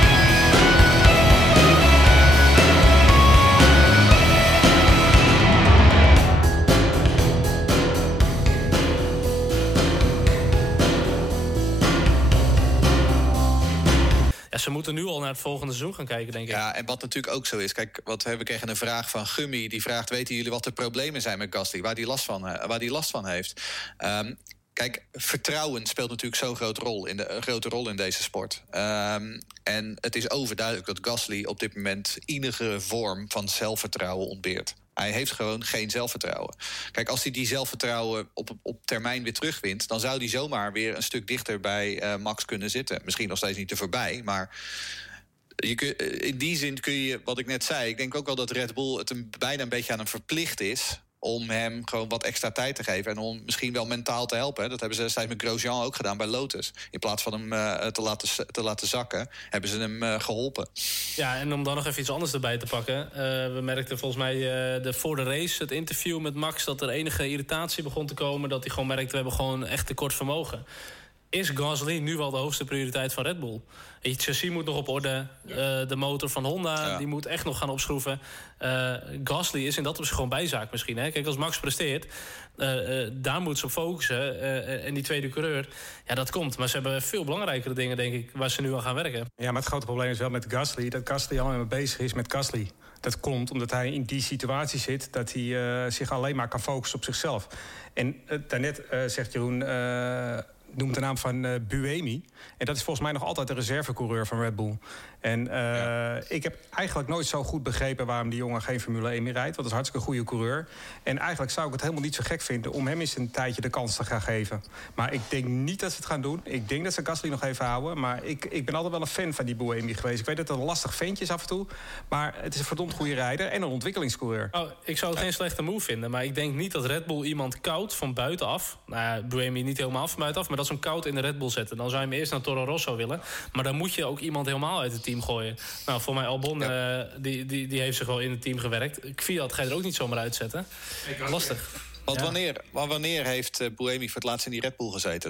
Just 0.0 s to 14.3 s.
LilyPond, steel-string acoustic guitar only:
\new Staff \with { instrumentName = "Steel-string acoustic guitar" } { \time 4/4 \key e \major \tempo 4 = 117 r1 | r1 | r1 | e8 gis'8 e'8 e8 b8 gis'8 b8 e8 |
e8 gis'8 b8 fis8 b8 e'8 fis8 b8 | e8 gis'8 b8 fis8 b8 e'8 fis8 c8 | c8 g'8 c'8 g8 c'8 e'8 g8 c'8 | }